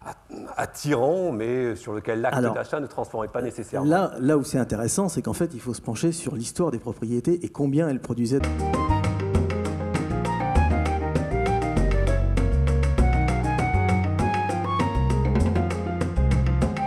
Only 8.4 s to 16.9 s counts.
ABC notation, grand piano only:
X:1
M:4/4
L:1/8
Q:1/4=198
K:Eb
V:1 name="Grand piano"
[E,Ee] [G,GB] [E,Ee] [E,Ee]2 [G,GB]2 [A,Ac] | [E,Ee] [A,Ac] [E,Ee] [F,FA]2 [D,Dd]2 [E,Ee] | [G,GB] [E,Ee]2 [G,GB]2 [E,Ee] [G,GB]2 | [_F,_F_f]2 [B,B_d]2 [B,Bd] [B,Bd]2 [E,Ee] |
[^F,^F^G] [^D,^D^d]2 [F,FG]2 [D,Dd] [F,FG]2 | [F,Ff]2 [B,B_d]2 [A,AB] [A,AB]2 [F,Ff] | [A,Ac] [F,Ff]2 [A,Ac]2 [F,Ff] [A,Ac]2 |]